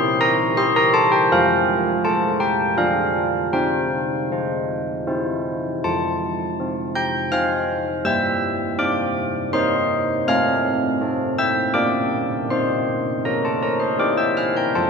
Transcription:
Already playing: E4 G4 C6
0.21 A#5
0.57 E4 G4 C6
0.76 A#5
0.94 A5
1.12 G5
1.32 F3 F5
2.05 F4 A4 A5
2.40 G5
2.77 D4 F4 A4 F5
3.53 C4 G5
4.32 F4 C5
5.07 C4 E4 C5
5.84 F3 A5
6.60 C4
6.95 G5 G6
7.32 C4 C5 F5 F6
8.05 G3 E5 E6
8.79 C4 D5 D6
9.53 C4 A#4 C5 C6
10.27 A3 F5 F6
11.01 C4 A4
11.38 E5 E6
11.74 A#3 D4 G4 D5 D6
12.50 C4 C5 C6
13.25 F4 A4 A#4 A#5
13.45 A4 A5
13.63 A#4 A#5
13.80 C5 C6
13.99 C4 E4 G4 D5 D6
14.17 E5 E6
14.37 F5 F6
14.57 G5 G6
14.75 F3 A5

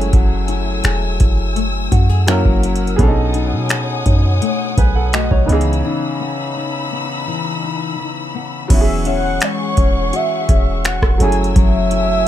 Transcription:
Already playing: F#1 F#3 G#3 A3 C#4 E4 F#4 G#4 G#5 E6
0.01 closed hi-hat
0.13 F#1 F#3 G#4, kick, closed hi-hat
0.48 E4, closed hi-hat
0.84 E1 G#4, finger snap, closed hi-hat
1.20 F#1 E4, kick, closed hi-hat
1.56 A3, closed hi-hat
1.92 F#2 F#4, kick, closed hi-hat
2.09 G#4
2.27 F#3 A#3 C#4 E4 A#4 F#5, finger snap, closed hi-hat
2.45 F#1, kick
2.63 E4, closed hi-hat
2.76 closed hi-hat
2.87 closed hi-hat
2.96 B1 B2 B3 C#4 G#4 C#5 F#5 G#5 D#6, kick, closed hi-hat
3.01 D4 A4
3.07 D#4
3.34 D#4, closed hi-hat
3.53 B2
3.69 G#4, finger snap, closed hi-hat
4.06 F#2 D#4, kick, closed hi-hat
4.41 A3, closed hi-hat
4.77 B1 G#4 B4 G#5, kick, closed hi-hat
4.96 A4 F#5
5.13 A3 F#4 D#5, finger snap, closed hi-hat
5.31 B1 C#5, kick
5.46 C#2 C#3 D#3 B3 C#4 D#4 B5 E6, closed hi-hat
5.50 E3 D#4 G#4
5.61 closed hi-hat
5.73 closed hi-hat
5.85 C#3 D#4
6.20 B3
6.56 D#4
6.92 B3
7.27 E3
7.63 D#4
7.99 E3
8.35 B3
8.68 E1 E3 F#3 B3 C#4 G#4 F#5 C#6, kick, closed hi-hat, crash
8.73 E4 F#4 E5
8.81 G#4
9.05 C#4 E5 F#5, closed hi-hat
9.41 G#3 C#5, finger snap, closed hi-hat
9.77 E1 C#4, kick, closed hi-hat
10.13 F#4 E5, closed hi-hat
10.49 E1 C#4 G#4, kick, closed hi-hat
10.85 F#4 F#5, finger snap, closed hi-hat
11.02 E1, kick, cross-stick
11.18 F#1 F#3 A3 C#4 G#5 E6, closed hi-hat
11.22 E4 G#4 G#5
11.32 closed hi-hat
11.44 closed hi-hat
11.56 F#1 F#3 E5, kick, closed hi-hat
11.91 E4, closed hi-hat

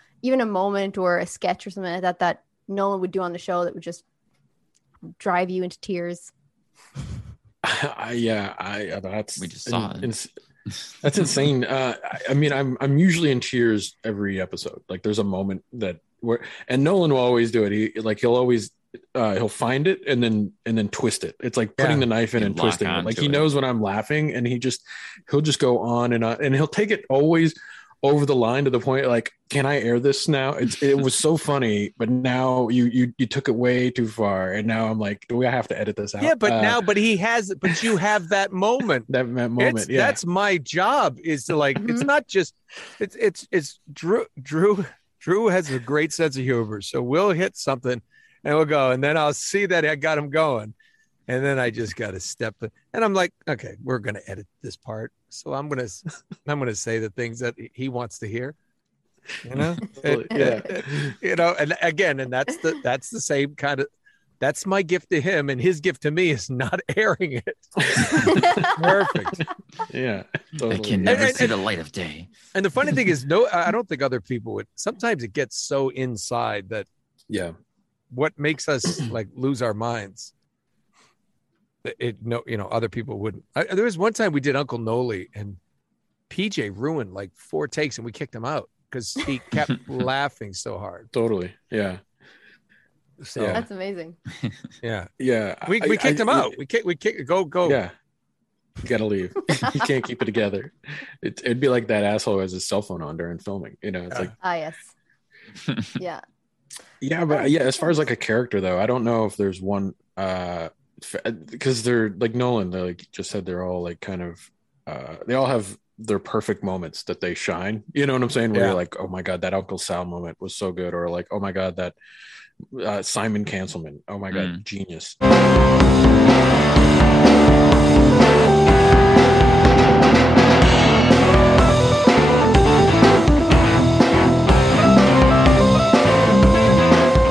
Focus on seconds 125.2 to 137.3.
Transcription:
Already playing: C3 G3 C4 E4 C5
125.31 C2, snare, open hi-hat
125.56 C2, kick
125.80 C2, kick, open hi-hat
126.03 A2, kick
126.26 C2 C3 G3 C4, snare, open hi-hat
126.31 E4
126.50 D2 D3 F#3 A3
126.54 D4
126.76 D2, kick, open hi-hat
127.00 D2 D4, kick
127.23 D2, snare, open hi-hat
127.48 D2, kick
127.72 D2 D4, kick, open hi-hat
127.96 C3, kick
128.12 B4
128.19 D2 D3 F#3 A3 D4 A4, snare, open hi-hat
128.44 D2 G4
128.67 E1 E3 G3 B3, kick, open hi-hat
128.71 E4
128.92 E1, kick
129.16 E1, snare, open hi-hat
129.41 E1, kick
129.65 E1, kick, snare
129.77 snare
129.87 D2
130.01 snare
130.12 E1, snare
130.36 E1 G3 B3 E4, snare
130.40 E3
130.49 snare
130.60 E1 E2 B2 E3, kick, crash
130.86 D2 D3 A3
130.95 E1 E2 B2
131.10 snare, open hi-hat
131.20 E1 E2 B2 E3
131.28 C#5
131.33 D5, kick
131.58 E5, kick, open hi-hat
131.68 E1 E2 B2 D5
131.80 B4
131.91 D5
132.04 B4, snare, open hi-hat
132.16 D2 D3 A3 D4 A4
132.29 B4
132.41 E1 E2 B2 A4
132.54 G4, kick, open hi-hat
132.65 D2 D3 A3 A4
132.77 E1 E2 B2 G4
132.88 A2 E3 A3
132.92 A1 E4
133.02 G4, snare, open hi-hat
133.15 E4, muted picked electric bass stroke, muted overdriven electric guitar stroke
133.28 D4, kick
133.38 E4, muted overdriven electric guitar stroke, muted picked electric bass stroke
133.48 E1 E2 B2 D#4, kick, open hi-hat
133.52 E4
133.63 A1 A2 E3
133.76 E1 E2 B2
134.00 snare, open hi-hat
134.13 E1 E2 B2
134.24 E1 E2 B2
134.47 C2 C3 G3 C4, kick, open hi-hat
134.71 A1 A2 E3
134.78 D#5
134.83 C2 C3 G3 E5
134.96 D5, snare, open hi-hat
135.07 C2 C3 G3 C4
135.15 C5
135.22 kick
135.31 E5
135.46 D5, kick, open hi-hat
135.56 C2 C3 G3 C5
135.75 D#5
135.79 E5
135.93 D5, snare, open hi-hat
136.05 A1 A2 E3 A3
136.09 C5
136.22 B4
136.27 C2 C3 G3 C5
136.43 kick, open hi-hat
136.53 A2 A3 E4
136.65 C2 C3 G3
136.77 E2 E3 B3 E4
136.91 snare, open hi-hat
137.03 muted overdriven electric guitar stroke, muted picked electric bass stroke
137.15 kick
137.27 muted overdriven electric guitar stroke

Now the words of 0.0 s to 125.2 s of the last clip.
even a moment or a sketch or something like that that Nolan would do on the show that would just drive you into tears? I, yeah, I uh, that's We just saw it. ins- that's insane. Uh, I, I mean, I'm I'm usually in tears every episode. Like, there's a moment that where, and Nolan will always do it. He like he'll always uh, he'll find it and then and then twist it. It's like putting Yeah. the knife in You and twisting it. Like he it. knows when I'm laughing, and he just he'll just go on and on, and he'll take it always over the line to the point like can i air this now it's it was so funny but now you you you took it way too far and now i'm like do we have to edit this out yeah, but Uh, now, but he has, but you have that moment. that, that moment It's- yeah That's my job is to like, it's Mhm. not just, it's, it's, it's Drew, Drew, Drew has a great sense of humor. So we'll hit something and we'll go, and then I'll see that I got him going. And then I just got to step in. And I'm like, okay, we're going to edit this part. So I'm going to, I'm going to say the things that he wants to hear, you know? Totally, yeah. you know, and again, and that's the, that's the same kind of, that's my gift to him. And his gift to me is not airing it. Perfect. yeah They totally. can never And- and- see the light of day. And the funny thing is, no, I I don't think other people would. Sometimes it gets so inside that yeah what makes us like lose our minds. That It no, you know, other people wouldn't. I, there was one time we did Uncle Noli, and PJ ruined like four takes, and we kicked him out because he kept laughing so hard. totally yeah So Yeah. yeah, That's amazing. yeah yeah we, we kicked I- him out. We kicked we kicked go go. yeah You gotta leave. you can't keep it together. It, it'd be like that asshole who has his cell phone on during filming. You know, it's Yeah. like Ah, yes. Yeah. Yeah, but yeah, as far as like a character though, I don't know if there's one uh because they're like Nolan, they like just said they're all like kind of uh they all have their perfect moments that they shine. You know what I'm saying? Where Yeah. you're like, oh my god, that Uncle Sal moment was so good, or like, oh my god, that uh Simon Cancelman, oh my god, Mm. genius.